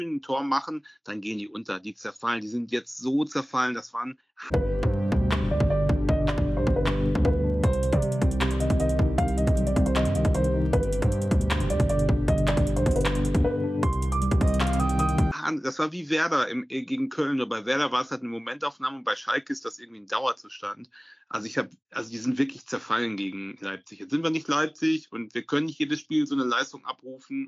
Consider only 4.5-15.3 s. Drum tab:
HH |------------------------------------------------------------------------------------------------|------------------------------------------------------------------------------------------------|x-----x-----x-----x-----x-----x-----x-----x-----x-----x-----x-----x-----x-----x-----------------|x-----x-----x-----x-----x-----x-----x-----x-----x-----x-----x-----x-----x-----x-----------------|
CP |------------------------------------------------x-----------------------------------------------|------------x-----------------------------------x-----------------------------------------------|------------------------------------------------x-----------------------------------------------|------------------------------------------------x-----------------------------------------------|
BD |o-----------------o-----------------o-----------------------------o-----------------o-----------|o-----------------o-----------------o-----------------------------o-----o-----------------------|o-----------------o-----------------o-----------------------------o-----------------o-----------|o-----------------o-----------------o-----------------------------o-----------------------------|

HH |x-----x-----x-----x-----x-----x-----x-----x-----x-----x-----x-----x-----x-----x-----------------|x-----x-----x-----x-----x-----x-----x--x--x--x--x-----x-----x-----x-----------------------------|x-----x-----x-----x-----x-----x-----x---x---x---x---x---x---x-----x-----x-----x-----x-----------|
CP |------------------------------------------------x-----------------------------------------------|------------x-----------------------------------x-----------------------------------------------|------------------------------------------------x-----------------------------------------------|
BD |o-----------------o-----------------o-----------------------------o-----------------o-----------|o-----------------o-----------------o-----------------------------o-----------------------------|o-----------------------------o-----o-----------------------------------------------o-----------|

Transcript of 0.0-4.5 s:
ein Tor machen, dann gehen die unter, die zerfallen. Die sind jetzt so zerfallen, das waren,